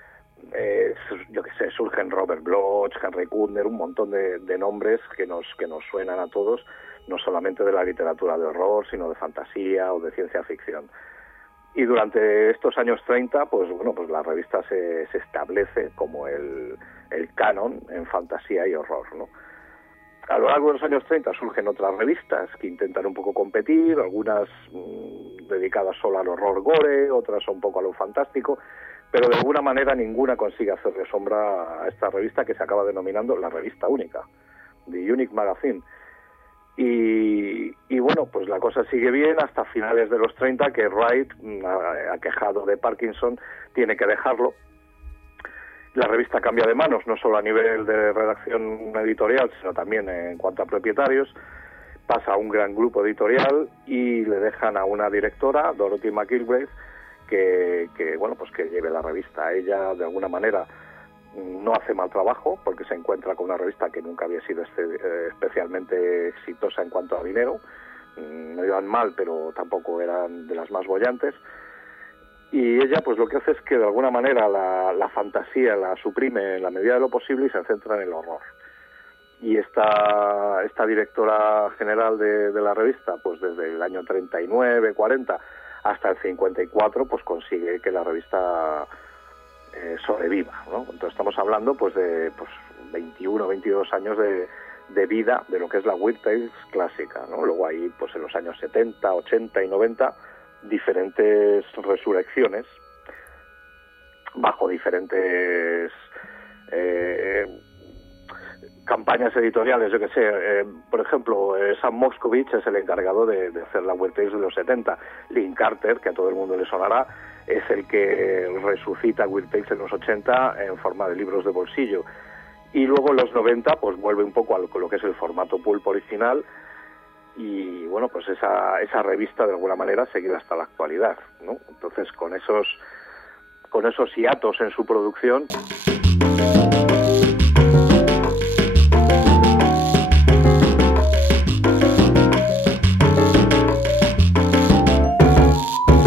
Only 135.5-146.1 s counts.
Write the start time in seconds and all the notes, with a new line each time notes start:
135.53 high bongo, high conga, long guiro
135.70 high bongo, high conga, high timbale
135.87 high bongo, high conga, high timbale, low timbale, short guiro
136.03 F2, high bongo, high conga, short guiro
136.21 C4 D4 A4, high bongo, high conga, high timbale, long guiro
136.38 C4 D4 A4 D#5, high bongo, high conga, high timbale
136.54 A1 C4 D4 A4 F5, high bongo, low bongo, high conga, low timbale, short guiro
136.71 C4 D4 A4 D5, high conga, high timbale, short guiro
136.88 C4 D#4 G4 D#5, high bongo, high conga, high timbale, long guiro
137.05 G4, high bongo, high conga
137.22 high bongo, high conga, high timbale, low timbale, short guiro
137.39 D2, high bongo, high conga, high timbale, short guiro
137.56 C4 F#4 A#4, high bongo, high conga, low conga, high timbale, long guiro
137.73 C4 F#4 A#4 C5, high bongo, high conga, low conga
137.89 G1 C4 F#4 C5 D5, high bongo, low bongo, high conga, high timbale, low timbale, short guiro
138.06 C4 F#4 A4 C5, high conga, high timbale, short guiro
138.24 A#4, high bongo, high conga, long guiro
138.41 high bongo, high conga, high timbale
138.58 high bongo, high conga, high timbale, low timbale, short guiro
138.75 D2, high bongo, high conga, short guiro
138.92 A#3 F4 A4 F5, high bongo, high conga, high timbale, long guiro
139.08 A#3 F4 C5 G5, high bongo, high conga, high timbale
139.25 D#2 A#3 F4 A4 A5, high bongo, low bongo, high conga, low timbale, short guiro
139.42 A#3 F4 A4 G5, high conga, high timbale, short guiro
139.60 C#4 D#4 F#4 F#5, high bongo, high conga, high timbale, long guiro
139.77 high bongo, high conga
139.94 high bongo, high conga, high timbale, low timbale, short guiro
140.11 D2, high bongo, high conga, high timbale, short guiro
140.27 C4 F#4 G#4, high bongo, high conga, low conga, high timbale, long guiro
140.44 C4 F#4 G#4, high conga, low conga
140.60 C#2 C4 F#4 G#4, low bongo, high conga, high timbale, low timbale, short guiro
140.78 C4 F#4 A4, low bongo, high conga, high timbale, short guiro
140.96 D#5, high bongo, high conga, long guiro
141.13 C#5, high bongo, high conga, high timbale
141.30 high bongo, high conga, high timbale, low timbale, short guiro
141.47 G#1, high bongo, high conga, short guiro
141.64 C4 D#4 F4 A#4, high bongo, high conga, high timbale, long guiro
141.81 C4 D#4 F4 C#5, high bongo, high conga, high timbale
141.97 B1 C4 D#4 F4 G4, high bongo, low bongo, high conga, low timbale, short guiro
142.15 C4 D#4 F4 A#4, high conga, high timbale, short guiro
142.32 D#5, high bongo, high conga, high timbale, long guiro
142.49 C#5, high bongo, high conga
142.66 high bongo, high conga, high timbale, low timbale, short guiro
142.83 F#2, high bongo, high conga, high timbale, short guiro
143.00 C#4 D#4 G#4 A4, high bongo, high conga, low conga, high timbale, long guiro
143.17 C#4 D#4 G#4 A4, high bongo
143.33 A#1 C#4 D#4 G#4 A4, high bongo, low bongo, high conga, high timbale, low timbale, short guiro
143.51 C#4 D#4 G#4 A4, high conga, high timbale, short guiro
143.68 C#5, high bongo, high conga, long guiro
143.85 D5, high bongo, high conga, high timbale
144.02 high bongo, high conga, high timbale, low timbale, short guiro
144.18 F2, high bongo, high conga, short guiro
144.36 C4 D4 A4, high bongo, high conga, high timbale, long guiro
144.52 C4 D4 A4, high bongo, high conga, high timbale
144.69 C#2 C4 D4 A4 G5, high bongo, low bongo, high conga, low timbale, short guiro
144.86 C4 D4 A4 E5, high conga, high timbale, short guiro
145.04 F5
145.20 C#2 B3 C#4 F4 F#5, high bongo, low conga, high timbale, long guiro
145.36 C#2 B3 C#4 F4 G#5, high bongo, low conga, high timbale, long guiro
145.55 A#5
145.73 B5
145.87 C#2 B3 C#4 F4 G#5, high bongo, low conga, high timbale, long guiro